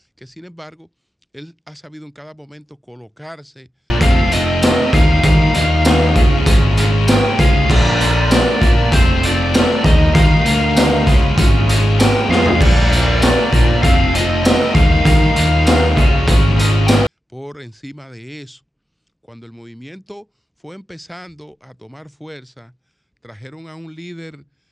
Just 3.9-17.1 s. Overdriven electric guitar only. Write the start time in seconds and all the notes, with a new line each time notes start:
3.99 F2 C3 F3 A3 C4
4.31 F2 C3 F3 A3 C4
4.61 F2 C3 F3 A3 C4
4.92 D#3 G3 A#3 D#4
5.23 D#3 G3 A#3 D#4
5.54 D#3 G3 A#3 D#4
5.85 D#3 G3 A#3 D#4
6.15 C#3 F3 G#3 C#4
6.47 C#3 F3 G#3 C#4
6.77 C#3 F3 G#3 C#4
7.08 C#3 F3 G#3 C#4
7.38 C#3 F3 G#3 C#4
7.68 A#2 F3 A#3 D4
7.99 A#2 F3 A#3 D4
8.29 A#2 F3 A#3 D4
8.60 A#2 F3 A#3 D4
8.91 F2 C3 F3 A3 C4
9.22 F2 C3 F3 A3 C4
9.53 F2 C3 F3 A3 C4
9.85 D#3 G3 A#3 D#4
10.14 D#3 G3 A#3 D#4
10.45 D#3 G3 A#3 D#4
10.75 D#3 G3 A#3 D#4
11.06 C#3 F3 G#3 C#4
11.38 C#3 F3 G#3 C#4
11.69 C#3 F3 G#3 C#4
11.99 C#3 F3 G#3 C#4
12.29 C#3 F3 G#3 C#4
12.59 A#2 F3 A#3 D4
12.91 A#2 F3 A#3 D4
13.21 A#2 F3 A#3 D4
13.52 A#2 F3 A#3 D4
13.82 F2 C3 F3 A3 C4
14.13 F2 C3 F3 A3 C4
14.43 F2 C3 F3 A3 C4
14.74 D#3 G3 A#3 D#4
15.03 D#3 G3 A#3 D#4
15.35 D#3 G3 A#3 D#4
15.65 D#3 G3 A#3 D#4
15.95 C#3 F3 G#3 C#4
16.25 C#3 F3 G#3 C#4
16.57 C#3 F3 G#3 C#4
16.88 C#3 F3 G#3 C#4